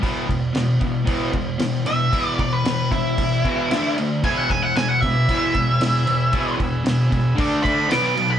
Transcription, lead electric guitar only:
1.87 2.26 E5 loud
2.26 2.38 D5 loud
2.40 2.53 D5 medium
2.53 2.91 B4 medium
2.91 3.94 E4 loud
4.24 4.37 G#5 loud
4.37 4.50 F#5 medium
4.50 4.63 G#5 loud
4.63 4.76 F#5 loud
4.76 4.88 G#5 loud
4.88 5.01 F#5 medium
5.01 6.55 E5 loud
7.63 7.89 B5 loud
7.92 8.03 D6 loud
8.04 8.30 D6 loud
8.31 8.39 B5 loud

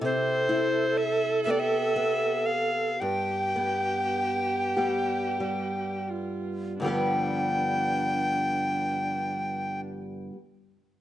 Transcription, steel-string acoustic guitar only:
0.00 2.99 C3 medium
0.00 1.46 C4 medium
0.00 0.49 E4 medium
0.00 0.12 A4 medium
0.49 1.46 E4 medium
1.47 1.96 B3 soft
1.47 4.76 G4 medium
1.96 3.56 B3 medium
3.01 6.79 G2 medium
3.56 4.77 B3 soft
4.77 5.40 G3 soft
4.77 6.86 B3 soft
4.77 6.87 G4 soft
5.40 6.84 G3 soft
6.80 10.30 G2 medium
6.80 10.32 D3 medium
6.80 10.33 F3 medium
6.84 10.34 G3 medium
6.84 10.36 B3 medium
6.84 10.37 G4 medium

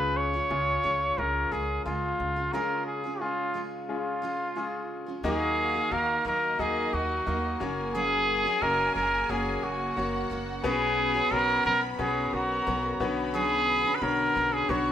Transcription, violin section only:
5.24 6.23 F#4 medium
5.24 6.23 F5 medium
6.26 7.58 D#4 medium
6.26 7.58 D#5 medium
7.61 9.93 G#4 medium
7.61 9.93 G#5 loud
9.97 10.63 F#4 medium
9.97 10.63 F#5 medium
10.65 12.30 B3 loud
10.65 12.30 B5 loud
12.33 12.99 A#4 medium
12.33 12.99 A#5 medium
13.00 14.66 B3 medium
13.00 14.66 B5 loud
14.70 14.91 C#5 medium
14.70 14.91 C#6 medium

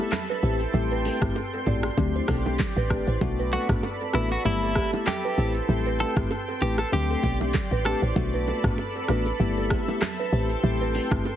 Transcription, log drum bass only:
0.43 0.66 A1 loud
0.74 1.10 A1 loud
1.22 1.32 G1 loud
1.67 1.90 A1 medium
1.98 2.21 D2 loud
2.29 2.65 B1 loud
2.76 3.00 A1 loud
3.07 3.18 A1 loud
3.21 3.57 B1 loud
3.69 3.80 A1 loud
4.14 4.37 A1 medium
4.45 4.81 G1 loud
5.38 5.61 A1 loud
5.69 6.05 A1 loud
6.17 6.27 G1 loud
6.62 6.85 A1 medium
6.92 7.16 D2 loud
7.24 7.59 B1 loud
7.71 7.95 A1 medium
8.02 8.13 A1 loud
8.16 8.52 B1 loud
8.64 8.75 A1 loud
9.09 9.32 A1 medium
9.40 9.76 G1 loud
10.33 10.56 A1 loud
10.64 11.00 A1 loud
11.11 11.22 G1 medium

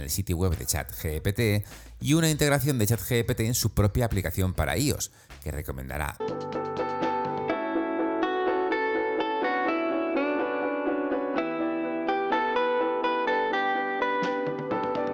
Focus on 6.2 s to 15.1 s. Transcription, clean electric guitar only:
7.50 8.24 E4 medium
8.23 8.67 F#4 loud
8.72 9.19 A4 loud
9.20 9.44 A4 loud
9.44 9.68 F#4 loud
9.68 10.16 E4 medium
10.17 11.07 D4 medium
11.38 12.10 E4 medium
12.09 12.32 G4 medium
12.32 12.56 A4 loud
12.56 13.00 B4 loud
13.04 13.27 B4 loud
13.27 13.52 A4 loud
13.53 14.01 G4 loud
14.02 14.92 B4 medium

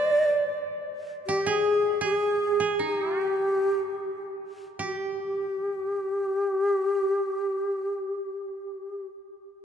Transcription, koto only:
0.00 1.34 C5 soft
0.00 1.42 D5 soft
1.29 1.52 G4 soft
1.46 2.01 G#4 medium
2.01 2.60 G#4 soft
2.60 2.85 G#4 soft
2.79 3.25 D#4 soft
3.25 4.79 G4 soft
4.79 9.05 G4 soft

